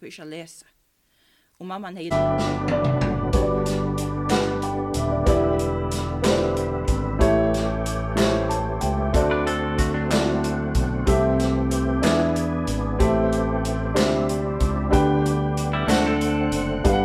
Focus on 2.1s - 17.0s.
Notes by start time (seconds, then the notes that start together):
Already playing: G1 D3 F#3 A3 B3 D4 E5 G5 B5
2.38 snare
2.68 D5, high tom
2.84 mid tom
3.01 F#1, mid tom
3.33 G1 G2 D3 G3 B3 D4 F#4 G4 C#5, kick, closed hi-hat
3.42 D5
3.66 snare, closed hi-hat
3.98 closed hi-hat
4.29 B3 G4 B4 F#5, snare, clap, closed hi-hat
4.62 G5, closed hi-hat
4.94 D#1 E5, closed hi-hat
5.11 D5
5.26 E1 D3 E3 B3 E4 G4 D5, kick, closed hi-hat
5.59 closed hi-hat
5.91 snare, closed hi-hat
6.22 B3 E4 G4 C5, snare, clap, closed hi-hat
6.31 D5
6.57 closed hi-hat
6.88 G#1, kick, closed hi-hat
7.19 A1 A2 E3 A3 C#4 E4 G4 C#5, kick, closed hi-hat
7.54 snare, closed hi-hat
7.86 closed hi-hat
8.16 A3 E4 G4 C5, clap, closed hi-hat
8.20 snare
8.24 C#5
8.49 A5, closed hi-hat
8.81 C#2 G5, closed hi-hat
8.97 E5
9.13 D2 D3 C4 F#4 A4 D5, kick, closed hi-hat
9.31 D4 B4
9.47 C4 A4, closed hi-hat
9.78 A3 F#4, kick, closed hi-hat
9.94 F#3 D4
10.09 C4 E4 A4 D5, clap, closed hi-hat
10.13 F#4, snare
10.44 closed hi-hat
10.75 B1, kick, closed hi-hat
11.06 C2 C3 E3 C4 G4 A4 E5, kick, closed hi-hat
11.39 snare, closed hi-hat
11.71 closed hi-hat
12.02 E2 E3 B3 D4 G#4 B4 E5, snare, clap, closed hi-hat
12.06 D4
12.36 closed hi-hat
12.67 G#1, closed hi-hat
12.99 A1 A2 A3 C4 G4 A4 E5, kick, closed hi-hat
13.32 closed hi-hat
13.65 closed hi-hat
13.94 D2 C3 D4 G4 C5 E5, clap, closed hi-hat
13.98 G3 E4, snare
14.29 closed hi-hat
14.60 C#2, kick, closed hi-hat
14.91 D2 D3 B3 D4 G4 B4 G5, kick, closed hi-hat
15.26 closed hi-hat
15.57 closed hi-hat
15.73 G3 E4
15.86 D2 D3 A3 C4 D4 A4 C5 F#5, clap, closed hi-hat
15.90 A3 F#4, snare
16.06 C4 A4
16.21 closed hi-hat
16.52 F#1, closed hi-hat
16.84 G1 G2 D3 G3 B3 D4 G4 B4 F5, kick, closed hi-hat
16.93 F#5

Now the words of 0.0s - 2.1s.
fyrir ikke lesa. Og mamman hei